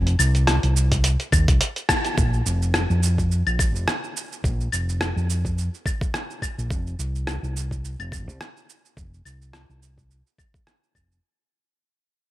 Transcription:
0.00 0.14 F1 loud
0.07 closed hi-hat soft
0.07 cabasa soft
0.19 0.58 C2 medium
0.19 cabasa medium
0.19 claves medium
0.35 closed hi-hat soft
0.35 cabasa soft
0.47 cross-stick medium
0.47 closed hi-hat medium
0.47 cabasa soft
0.63 1.15 C2 medium
0.63 closed hi-hat soft
0.63 cabasa soft
0.76 cabasa medium
0.92 kick medium
0.92 closed hi-hat soft
0.92 cabasa soft
1.04 closed hi-hat medium
1.04 cabasa soft
1.20 closed hi-hat soft
1.20 cabasa soft
1.32 1.45 D#2 loud
1.32 kick loud
1.32 cabasa medium
1.32 claves medium
1.48 1.58 C2 medium
1.48 kick loud
1.48 closed hi-hat medium
1.48 cabasa soft
1.61 closed hi-hat medium
1.61 cabasa soft
1.76 closed hi-hat soft
1.76 cabasa soft
1.89 kick medium
1.89 cross-stick medium
1.89 cabasa medium
1.89 claves medium
2.05 closed hi-hat soft
2.05 cabasa soft
2.18 2.41 A#1 medium
2.18 kick loud
2.18 cabasa soft
2.34 cabasa soft
2.46 2.85 F1 medium
2.46 cabasa medium
2.62 cabasa soft
2.74 cross-stick loud
2.74 cabasa soft
2.90 3.42 F2 medium
2.90 cabasa soft
3.03 cabasa medium
3.18 kick medium
3.18 cabasa soft
3.31 cabasa soft
3.46 3.75 A#1 medium
3.46 cabasa soft
3.46 claves medium
3.59 kick medium
3.59 cabasa medium
3.59 claves medium
3.75 3.85 F1 medium
3.75 cabasa soft
3.88 cross-stick loud
3.88 cabasa soft
4.04 cabasa soft
4.17 cabasa medium
4.32 cabasa soft
4.44 4.67 A#1 medium
4.44 kick loud
4.44 cabasa soft
4.61 cabasa soft
4.72 5.11 F1 medium
4.72 cabasa medium
4.72 claves medium
4.89 cabasa soft
5.01 cross-stick loud
5.01 cabasa soft
5.16 5.68 F2 medium
5.16 cabasa soft
5.30 cabasa medium
5.45 kick medium
5.45 cabasa soft
5.58 cabasa soft
5.74 cabasa soft
5.86 kick loud
5.86 cabasa medium
5.86 claves medium
6.01 kick loud
6.01 cabasa soft
6.14 cross-stick loud
6.14 cabasa soft
6.30 cabasa soft
6.42 kick medium
6.42 cabasa medium
6.42 claves medium
6.58 6.68 A#1 medium
6.58 cabasa soft
6.71 6.94 F1 medium
6.71 kick loud
6.71 cabasa soft
6.87 cabasa soft
6.99 7.38 C2 medium
6.99 cabasa medium
7.15 cabasa soft
7.27 cross-stick medium
7.27 cabasa soft
7.43 7.94 C2 medium
7.43 cabasa soft
7.57 cabasa medium
7.71 kick medium
7.71 cabasa soft
7.85 cabasa soft
7.99 8.28 F1 medium
7.99 cabasa soft
7.99 claves medium
8.12 kick loud
8.12 cabasa medium
8.12 claves soft
8.28 8.38 C2 medium
8.28 cabasa soft
8.41 cross-stick medium
8.41 cabasa soft
8.57 cabasa soft
8.70 cabasa medium
8.85 cabasa soft
8.97 9.20 F1 medium
8.97 kick loud
8.97 cabasa soft
9.14 cabasa soft
9.25 9.64 C2 medium
9.25 cabasa medium
9.25 claves medium
9.42 cabasa soft
9.53 cross-stick medium
9.53 cabasa soft
9.69 10.21 C2 medium
9.69 cabasa soft
9.83 cabasa medium
9.98 kick medium
9.98 cabasa soft
10.11 cabasa soft
10.27 cabasa soft
10.38 kick loud
10.38 cabasa medium
10.38 claves soft
10.54 kick medium
10.54 cabasa soft
10.67 cross-stick medium
10.67 cabasa soft
10.83 cabasa soft
10.95 11.18 F1 medium
10.95 kick medium
10.95 cabasa medium
10.95 claves medium
11.12 cabasa soft

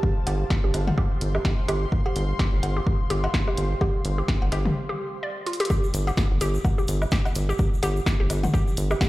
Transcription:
0.00 4.76 G4 medium
0.00 4.76 C5 medium
0.00 4.76 F5 medium
0.00 4.78 C6 medium
0.00 kick loud
0.27 0.44 G1 loud
0.27 0.34 G4 loud
0.27 closed hi-hat medium
0.27 cowbell medium
0.50 kick loud
0.50 snare medium
0.64 0.71 G1 medium
0.64 0.69 G4 medium
0.74 0.92 G1 loud
0.74 closed hi-hat medium
0.74 low woodblock soft
0.88 mid tom medium
0.88 cowbell medium
0.98 1.05 G4 loud
0.98 kick loud
1.21 1.39 G1 medium
1.21 closed hi-hat medium
1.35 1.40 G4 medium
1.35 low woodblock medium
1.45 kick loud
1.45 snare medium
1.45 cowbell medium
1.68 1.86 G1 medium
1.68 1.76 G4 loud
1.68 closed hi-hat medium
1.68 low woodblock medium
1.92 kick loud
2.06 2.11 G4 medium
2.06 cowbell medium
2.16 2.33 G1 loud
2.16 closed hi-hat medium
2.39 2.47 G4 loud
2.39 kick loud
2.39 snare medium
2.53 2.60 G1 medium
2.63 2.81 G1 loud
2.63 closed hi-hat medium
2.63 cowbell medium
2.77 2.82 G4 medium
2.87 kick loud
3.10 3.28 G1 medium
3.10 3.18 G4 loud
3.10 closed hi-hat medium
3.24 cowbell medium
3.24 low woodblock medium
3.34 kick loud
3.34 snare medium
3.47 3.53 G4 medium
3.47 low woodblock medium
3.57 3.75 G1 medium
3.57 closed hi-hat medium
3.81 3.88 G4 loud
3.81 kick loud
3.81 cowbell medium
4.05 4.22 G1 loud
4.05 closed hi-hat medium
4.18 4.24 G4 medium
4.28 kick loud
4.28 snare medium
4.42 4.49 G1 medium
4.42 cowbell medium
4.52 4.70 G1 loud
4.52 4.59 G4 loud
4.52 closed hi-hat medium
4.52 low woodblock medium
4.66 mid tom medium
4.89 4.95 G4 medium
5.23 5.26 D5 medium
5.46 5.54 F4 medium
5.46 closed hi-hat medium
5.53 closed hi-hat medium
5.60 5.64 G4 loud
5.60 closed hi-hat medium
5.65 closed hi-hat medium
5.70 5.77 G4 loud
5.70 kick loud
5.70 shaker medium
5.84 shaker soft
5.94 6.11 G1 loud
5.94 closed hi-hat medium
5.94 shaker loud
6.07 6.13 G4 medium
6.07 cowbell medium
6.07 shaker soft
6.17 kick loud
6.17 snare loud
6.17 shaker soft
6.31 6.38 G1 medium
6.41 6.58 G1 loud
6.41 6.48 G4 loud
6.41 closed hi-hat medium
6.41 shaker medium
6.54 shaker soft
6.65 kick loud
6.65 cowbell medium
6.65 shaker soft
6.78 6.84 G4 medium
6.78 shaker soft
6.88 7.06 G1 medium
6.88 closed hi-hat medium
6.88 shaker medium
7.02 low woodblock medium
7.02 shaker soft
7.11 7.19 G4 loud
7.11 kick loud
7.11 snare loud
7.11 shaker medium
7.25 cowbell medium
7.25 low woodblock medium
7.25 shaker soft
7.35 7.53 G1 medium
7.35 closed hi-hat medium
7.35 shaker loud
7.49 7.55 G4 medium
7.49 shaker soft
7.59 kick loud
7.59 shaker soft
7.74 shaker soft
7.83 8.00 G1 loud
7.83 7.90 G4 loud
7.83 closed hi-hat medium
7.83 cowbell medium
7.83 shaker loud
7.96 shaker soft
8.06 kick loud
8.06 snare medium
8.06 shaker medium
8.20 8.27 G1 medium
8.20 8.25 G4 medium
8.30 8.48 G1 loud
8.30 closed hi-hat loud
8.30 low woodblock medium
8.30 shaker medium
8.44 mid tom medium
8.44 cowbell medium
8.44 shaker soft
8.54 8.61 G4 loud
8.54 kick loud
8.54 shaker soft
8.67 shaker soft
8.77 8.95 G1 medium
8.77 closed hi-hat loud
8.77 shaker medium
8.90 8.96 G4 medium
8.90 low woodblock medium
8.90 shaker soft
9.01 kick loud
9.01 snare loud
9.01 cowbell medium
9.01 shaker medium

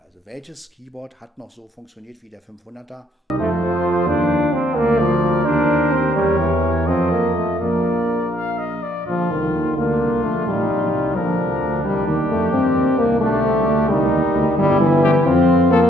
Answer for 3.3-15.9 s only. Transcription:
3.30 3.42 C2 medium
3.30 3.41 D#4 soft
3.30 3.41 G4 medium
3.39 4.08 F2 medium
3.39 3.50 A3 medium
3.39 5.18 F4 medium
3.39 4.49 A4 medium
3.39 4.46 C5 medium
3.62 4.09 F3 medium
4.07 4.52 D#2 medium
4.07 4.55 D4 medium
4.53 4.77 C4 medium
4.75 5.47 D2 medium
4.75 5.00 A#3 medium
4.75 6.90 A#4 medium
4.75 5.47 D5 medium
4.99 5.44 F3 medium
5.44 6.15 D#2 medium
5.44 5.94 D4 medium
5.44 6.89 G4 medium
5.44 6.15 C5 medium
5.92 6.14 C4 medium
6.15 6.89 E2 medium
6.15 6.39 G3 medium
6.15 6.89 C#5 medium
6.40 6.87 E3 medium
6.87 7.60 F2 medium
6.87 7.11 C4 medium
6.87 8.83 F4 soft
6.87 7.63 A4 soft
6.87 7.59 D#5 soft
7.11 7.35 A#3 medium
7.36 7.62 A3 medium
7.60 8.81 A#1 soft
7.60 8.34 A#3 medium
7.60 8.84 A#4 soft
7.60 8.27 D5 soft
8.34 8.60 F5 medium
8.58 8.84 D#5 soft
8.83 9.06 D5 soft
9.06 9.29 A#1 soft
9.06 10.49 D3 soft
9.06 9.33 F3 medium
9.06 9.73 F4 soft
9.30 9.55 C2 soft
9.30 9.77 D#3 medium
9.54 9.76 D#2 soft
9.77 10.03 D2 soft
9.77 10.25 A#3 medium
9.77 10.43 D4 soft
9.77 11.16 F4 soft
10.01 10.23 C2 soft
10.24 10.46 A#1 soft
10.24 10.47 A3 medium
10.46 10.69 A1 soft
10.46 11.15 C3 soft
10.46 11.18 G3 medium
10.46 11.15 D#4 medium
10.70 10.93 A#1 soft
10.93 11.15 C2 soft
11.15 11.38 A#1 medium
11.15 11.85 D3 soft
11.15 11.84 F3 medium
11.15 13.17 D4 medium
11.15 11.83 A#4 soft
11.39 11.60 C2 soft
11.61 11.83 D2 medium
11.83 12.06 C2 medium
11.83 12.53 D#3 soft
11.83 12.07 G3 medium
11.83 13.04 G4 medium
12.07 12.29 D#2 medium
12.07 12.17 D#3 medium
12.30 12.52 F2 soft
12.30 12.52 A3 medium
12.53 12.63 G2 medium
12.53 13.22 D#3 soft
12.53 13.00 C4 medium
12.75 12.86 D#2 soft
12.98 13.22 C2 medium
12.98 13.20 A#3 medium
13.21 13.44 B1 medium
13.21 13.91 D3 medium
13.21 13.90 A3 medium
13.21 13.42 D4 medium
13.21 13.87 G4 medium
13.43 13.68 C2 medium
13.43 13.68 C4 medium
13.66 13.88 D2 medium
13.66 13.89 D4 medium
13.89 14.11 C2 medium
13.89 14.58 D#3 medium
13.89 14.58 G3 medium
13.89 14.56 D#4 medium
14.11 14.22 D#2 medium
14.34 14.45 D2 medium
14.57 15.15 G1 medium
14.57 14.80 G3 medium
14.57 15.28 E4 medium
14.80 15.25 E3 medium
15.03 15.11 C3 medium
15.03 15.11 G4 medium
15.26 15.84 F2 medium
15.26 15.73 C4 medium
15.26 15.89 F4 medium
15.71 15.80 F3 medium
15.71 15.89 A#3 medium
15.71 15.80 A4 medium

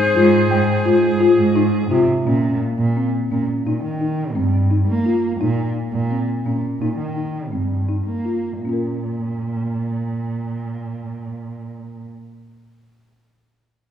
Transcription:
0.00 1.87 G#4 medium
0.00 1.53 C5 loud
0.15 0.44 G#2 loud
0.15 0.34 F4 medium
0.50 0.64 G#2 medium
0.50 0.69 G5 medium
0.85 1.14 G#2 medium
0.85 1.03 F4 medium
1.20 1.39 F4 medium
1.37 1.82 G#2 medium
1.56 1.74 D#4 medium
1.90 2.05 C3 medium
1.90 2.09 F4 medium
2.25 2.55 A#2 medium
2.25 2.63 C#4 medium
2.78 3.08 A#2 medium
2.97 3.15 C4 medium
3.31 3.46 A#2 medium
3.31 3.49 C#4 medium
3.66 3.80 A#2 medium
3.66 3.84 D#4 medium
3.84 4.36 D#3 medium
4.01 4.19 D#4 medium
4.35 4.79 G2 medium
4.35 4.53 C4 medium
4.71 4.89 D#4 medium
4.87 5.32 A#3 medium
5.06 5.24 F4 medium
5.40 5.69 A#2 medium
5.40 5.77 D#4 medium
5.92 6.22 A#2 medium
6.11 6.29 C4 medium
6.45 6.60 A#2 medium
6.45 6.64 C#4 medium
6.80 6.95 A#2 medium
6.80 7.00 D#4 medium
6.98 7.53 D#3 medium
7.17 7.35 D#4 soft
7.52 7.98 G2 medium
7.52 7.71 C4 medium
7.89 8.07 D#4 medium
8.06 8.52 A#3 medium
8.25 8.43 F4 soft
8.60 12.04 A#2 medium
8.60 12.05 A#3 soft
8.65 12.09 C#4 soft
8.69 12.13 F4 soft
8.69 12.17 A#4 soft

